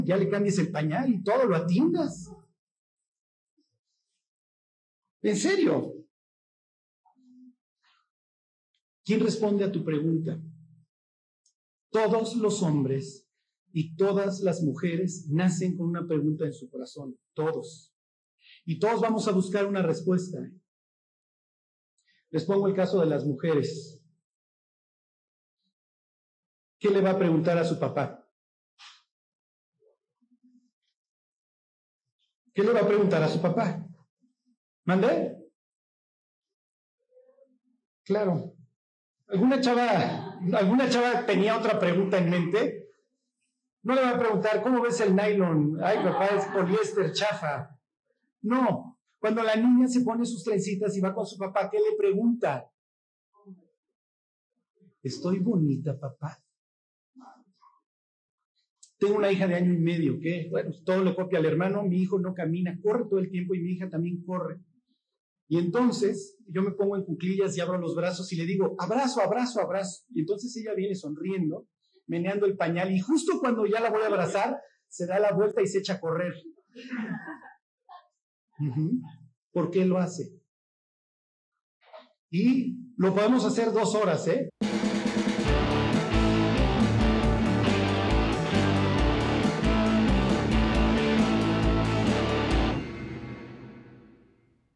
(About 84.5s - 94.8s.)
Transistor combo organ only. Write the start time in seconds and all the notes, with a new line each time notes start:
85.46 F#4 A4 D5
85.70 F#4 A4 D5
85.92 F#4 A4 E5
86.13 E4 A4 E5
86.57 F#4 A4 D5
86.98 F#4 A4 D5
87.20 F#4 A4 D5
87.43 F#4 A4 D5
87.64 D4 G4 D5
87.88 D4 G4 D5
88.08 F#4 A4 D5
88.31 F#4 A4 D5
88.52 D4 G4 D5 G5
88.74 D4 G4 D5 B5
88.94 F#4 A4 D5
89.19 F#4 A4 D5
89.40 F#4 A4 D5
89.65 E4 A4 E5
90.08 F#4 A4 D5
90.52 F#4 A4 D5
90.71 F#4 A4 D5
90.96 F#4 A4 D5
91.20 E4 A4 E5
91.41 E4 A4 E5
91.64 E4 A4 E5
91.86 E4 A4 E5
92.08 F#4 A4 D5
92.29 F#4 A4 D5
92.50 F#4 A4 D5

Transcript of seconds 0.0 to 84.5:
Ya le cambies el pañal y todo, lo atiendas. En serio. ¿Quién responde a tu pregunta? Todos los hombres y todas las mujeres nacen con una pregunta en su corazón. Todos. Y todos vamos a buscar una respuesta. Les pongo el caso de las mujeres. ¿Qué le va a preguntar a su papá? ¿Qué le va a preguntar a su papá? ¿Mandé? Claro. ¿Alguna chava, alguna chava tenía otra pregunta en mente? No le va a preguntar, ¿cómo ves el nylon? Ay, papá, es poliéster chafa. No. Cuando la niña se pone sus trencitas y va con su papá, ¿qué le pregunta? ¿Estoy bonita, papá? Tengo una hija de año y medio que, bueno, todo le copia al hermano, mi hijo no camina, corre todo el tiempo y mi hija también corre. Y entonces yo me pongo en cuclillas y abro los brazos y le digo, abrazo, abrazo, abrazo. Y entonces ella viene sonriendo, meneando el pañal y justo cuando ya la voy a abrazar, se da la vuelta y se echa a correr. ¿Por qué lo hace? Y lo podemos hacer dos horas, ¿eh?